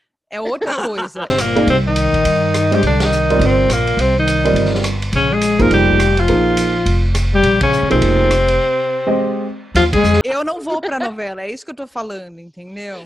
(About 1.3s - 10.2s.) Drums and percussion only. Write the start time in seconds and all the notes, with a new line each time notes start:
1.38 cross-stick, hi-hat pedal, ride
1.56 ride
1.68 ride
1.96 hi-hat pedal, ride
2.14 ride
2.25 ride
2.54 cross-stick, hi-hat pedal, ride
2.72 ride
2.83 ride
3.00 snare, ride
3.12 hi-hat pedal
3.30 ride
3.41 ride
3.70 cross-stick, hi-hat pedal, ride
3.87 ride
3.99 ride
4.28 hi-hat pedal, ride
4.45 ride
4.56 ride
4.65 snare
4.75 snare
4.84 cross-stick, hi-hat pedal, ride
5.02 ride
5.13 ride
5.41 hi-hat pedal, ride
5.59 kick, ride
5.71 ride
5.88 kick
6.00 cross-stick, hi-hat pedal, ride
6.17 ride
6.28 ride
6.57 hi-hat pedal, ride
6.86 ride
7.15 cross-stick, hi-hat pedal, ride
7.43 ride
7.61 kick, ride
7.73 hi-hat pedal
7.91 ride
8.02 ride
8.31 cross-stick, hi-hat pedal, ride
8.48 ride
9.76 snare, ride
9.93 kick, ride
10.04 hi-hat pedal
10.13 snare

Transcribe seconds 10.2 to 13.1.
eu não vou para novela, é isso que eu tô falando, entendeu?